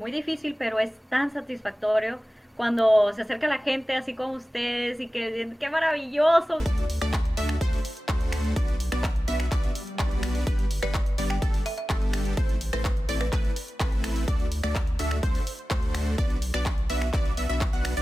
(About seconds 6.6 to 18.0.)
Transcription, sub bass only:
X:1
M:4/4
L:1/16
Q:1/4=126
K:Dmix
V:1 name="Sub bass" clef=bass
D,,3 D,,3 D,,2 D,, z3 D,,4 | B,,,3 B,,,3 B,,,2 B,,, z3 B,,,4 | G,,,3 G,,,3 G,,,2 G,,, z3 G,,,4 | A,,,3 A,,,3 A,,,2 A,,, z3 A,,,4 |
D,,3 D,,3 D,,2 D,, z3 D,,4 | B,,,3 B,,,3 B,,,2 B,,,2 B,,, B,,,2 B,,,2 B,,, |]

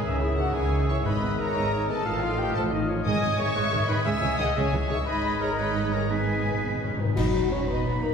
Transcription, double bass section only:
X:1
M:6/8
L:1/8
Q:3/8=118
K:G#m
V:1 name="Double bass section" clef=bass
C,,3 C,,3 | G,,,3 G,,,3 | =A,,,3 A,,,3 | G,,, G,,, G,,, G,,, G,,, G,,, |
C,, C,, C,, C,, C,, C,, | G,,,6- | G,,,4- G,,, z | [K:B] B,,, B,,, B,,, B,,, B,,, B,,, |]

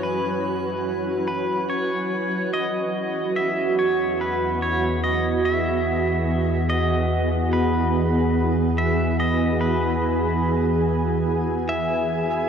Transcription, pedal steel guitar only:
X:1
M:3/4
L:1/16
Q:1/4=72
K:E
V:1 name="Pedal steel guitar"
B6 B2 c4 | d4 e2 c2 B2 c2 | d2 e6 d3 z | B6 e2 d2 B2- |
B4 z4 e4 |]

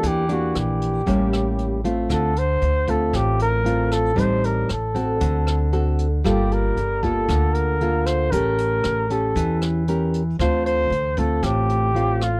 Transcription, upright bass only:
X:1
M:4/4
L:1/8
Q:1/4=116
K:Dphr
V:1 name="Upright bass" clef=bass
=E,,2 B,,,2 A,,,4 | D,,2 D,,2 A,,,4 | A,,,2 A,,,2 D,,4 | G,,,2 G,,,2 D,,4 |
A,,,2 A,,,2 =E,,4 | D,,2 D,,2 A,,,4 |]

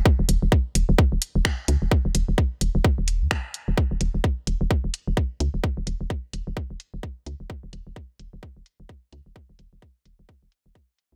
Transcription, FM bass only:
X:1
M:4/4
L:1/16
Q:"Swing 16ths" 1/4=129
K:Dbmix
V:1 name="FM bass" clef=bass
z E,,, E,,, E,,, z2 E,,, E,,, z E,,, z E,,, z2 D,, E,,, | z E,,, E,,, E,,, z2 E,,, E,,, z E,,,2 E,, z3 E,,, | z E,,, E,,, E,,, z2 E,,, E,,, z E,,, z E,,, z2 D,, E,,, | z E,,, E,,, E,,, z2 E,,, E,,, z E,,, z E,,, z2 D,, E,,, |
z E,,, E,,, E,,, z2 E,,, E,,, z E,,, z E,,, z2 D,, E,,, | z E,,, E,,, E,,, z2 E,,, E,,, z E,,, z E,,, z4 |]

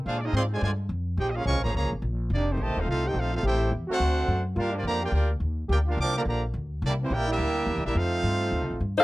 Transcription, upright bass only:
X:1
M:4/4
L:1/8
Q:"Swing" 1/4=212
K:F
V:1 name="Upright bass" clef=bass
B,,2 _A,,2 G,,2 F,,2 | B,,,2 (3C,, B,,, _A,,, (3_D,, B,,, A,,, B,,,2 | F,,,2 (3A,,, F,,, _E,,, C,,2 B,,,2 | A,,,2 E,, z D,,2 ^F,,2 |
G,,2 F,,2 D,,2 _E,,2 | D,,2 C,,2 B,,,2 D,,2 | C,,2 B,,,2 D,,2 (3E,, C,, B,,, | F,,2 G,,2 (3_E,, C,, A,,, G,,2 |]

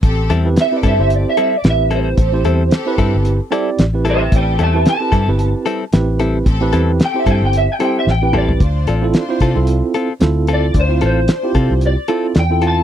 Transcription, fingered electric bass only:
X:1
M:4/4
L:1/16
Q:"Swing 16ths" 1/4=112
K:Am
V:1 name="Fingered electric bass" clef=bass
A,,,2 E,,2 z2 G,, G,,,2 z3 A,,,4 | A,,,2 E,,2 z2 G,, G,,,2 z3 A,,,4 | A,,,2 E,,2 z2 G,, G,,,2 z3 A,,,4 | A,,,2 E,,2 z2 G,, G,,,2 z3 A,,,4 |
D,,2 A,,,2 z2 C, C,,2 z3 D,,4 | D,,2 A,,,2 z2 C, C,,2 z3 E,,4 |]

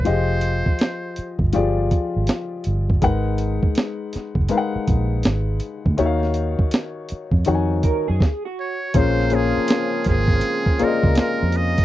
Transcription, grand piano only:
X:1
M:4/4
L:1/16
Q:"Swing 16ths" 1/4=81
K:Bbm
V:1 name="Grand piano"
[F,F=GAe]6- [F,FGAe] z [F,FGA=d]6- [F,FGAd] z | [A,EB_cg]6- [A,EBcg] z [A,EBcfg]6- [A,EBcfg] z | [E,EGd=ef]6- [_E,EGd=ef] z [_E,EGdga]4 z4 | [B,DFAc]2 [B,DFAc]6- [B,DFAc] z [B,FAc=de]6 |]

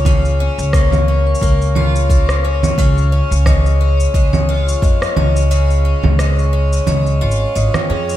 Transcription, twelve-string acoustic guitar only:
X:1
M:4/4
L:1/8
Q:"Swing 16ths" 1/4=88
K:Db
V:1 name="Twelve-string acoustic guitar"
[D,B,DF] D B, D B, F B, D | D, D A, D A, F A, D | D, D A, D A, F A, D |]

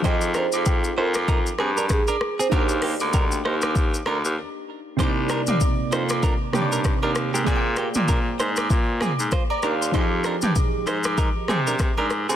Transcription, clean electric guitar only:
X:1
M:4/4
L:1/16
Q:"Swing 16ths" 1/4=97
K:Cm
V:1 name="Clean electric guitar"
[Ec] z [DB] z3 [Ec] z [EB] z [CA] [DB] z [DB] z [CA] | [DB] z [B,G] z [DB] z [Ec] z3 [DB] z4 z | [Ec] z [DB] z3 [Ec] z [DB] z [B,G] [DB] z [DB] z [B,G] | [CA] z [B,G] z [DB] z [Ec] z3 [CA] z [Fc] z [DB] z |
[Ec] z [DB] z3 [Ec] z [EB] z [CA] [DB] z [DB] z [CA] |]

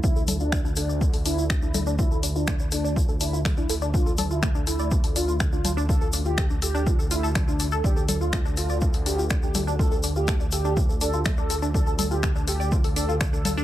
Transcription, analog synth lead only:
X:1
M:4/4
L:1/16
Q:1/4=123
K:Dm
V:1 name="Analog synth lead"
E2 z D2 z D2 z2 E2 z E2 z | E2 z D2 z D2 z2 E2 z E2 z | F2 z E2 z E2 z2 F2 z F2 z | A2 z G2 z G2 z2 E2 z D2 z |
G2 z F2 z F2 z2 G2 z G2 z | A2 z G2 z G2 z2 A2 z A2 z | A2 z G2 z G2 z2 A2 z A2 z |]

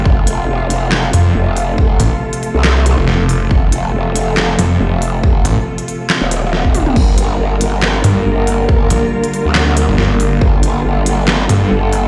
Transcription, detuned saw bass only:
X:1
M:4/4
L:1/16
Q:"Swing 16ths" 1/4=139
K:Fmix
V:1 name="Detuned saw bass" clef=bass
z8 z2 F,,2 z4 | z2 A,,, z8 F,,,2 F,,,3 | z8 z2 F,,2 z4 | z2 A,,, z12 z |
z8 z2 G,,2 z4 | z2 B,,, z8 G,,,2 G,,,3 | z8 z2 G,,2 z4 |]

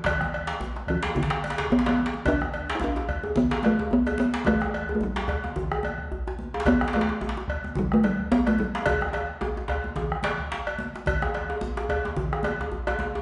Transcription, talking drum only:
X:1
M:4/4
L:1/16
Q:"Swing 16ths" 1/4=109
K:G
V:1 name="Talking drum"
E,6 E,2 D,4 B, B,3 | D3- D/2 E/2 D4 B,2 A,2 B,2 B,2 | A,3- A,/2 A,/2 G,8- G,2 z2 | B,2 A,6 G, A, G,2 B, A, G,2- |
G,12 z4 | z16 |]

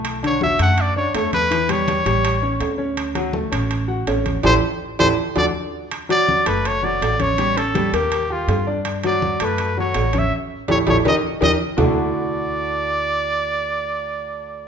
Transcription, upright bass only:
X:1
M:4/4
L:1/8
Q:1/4=164
K:D
V:1 name="Upright bass" clef=bass
B,,,3 F,,3 E,,2- | E,,3 A,,,3 D,,2- | D,,3 A,,,3 A,,,2 | A,,, z2 A,,, z D,, z2 |
z3 F,,,3 A,,,2- | A,,,3 _E,,3 G,,2- | G,,3 F,,3 A,,,2 | z2 A,,, A,,, _E,, z E,, z |
D,,8- | D,,8 |]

